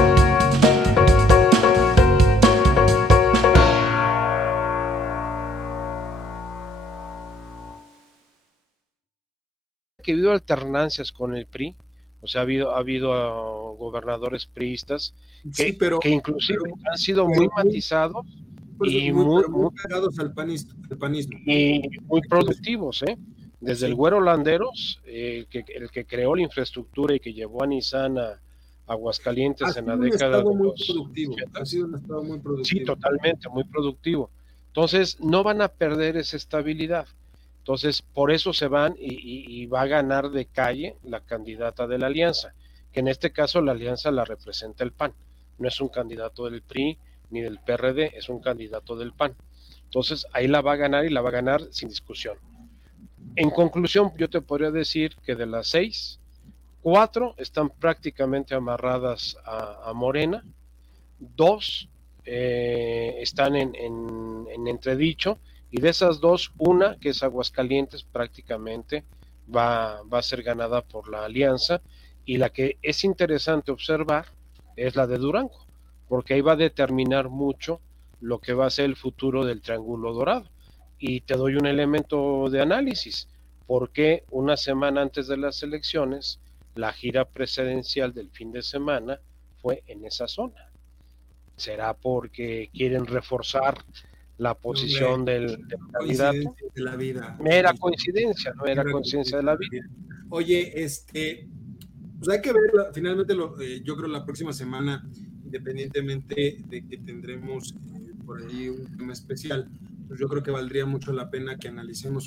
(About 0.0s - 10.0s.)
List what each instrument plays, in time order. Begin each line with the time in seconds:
Already playing: upright bass F#1, upright piano F#4 A#4 C#5
0.17 kick, closed hi-hat
0.40 upright bass F#1, closed hi-hat
0.51 snare, closed hi-hat
0.62 upright piano F#4 A#4 D#5, snare, closed hi-hat
0.84 upright bass G#1, closed hi-hat
0.96 upright bass F#1, upright piano F#4 A#4 C#5
1.07 upright bass G#1, kick, closed hi-hat
1.19 closed hi-hat
1.29 upright piano F#4 A#4 C#5, kick, closed hi-hat
1.41 upright bass A#1
1.52 snare, closed hi-hat
1.63 upright piano F#4 A#4 C#5
1.74 upright bass A#1, open hi-hat
1.97 upright bass F#1, upright piano F#4 A#4 C5, kick, closed hi-hat
2.20 upright bass G#1, kick, closed hi-hat
2.42 upright piano F#4 A#4 C#5, snare, closed hi-hat
2.65 upright bass F#1, kick, closed hi-hat
2.76 upright bass G#1, upright piano F#4 A#4 C#5
2.88 upright bass A#1, closed hi-hat
3.10 upright bass A#1, upright piano F#4 A#4 C#5, kick, closed hi-hat
3.33 snare
3.44 upright piano F#4 A#4 C#5
3.53 upright piano A#1 F4 A#4 C#5, upright bass A#1, kick, crash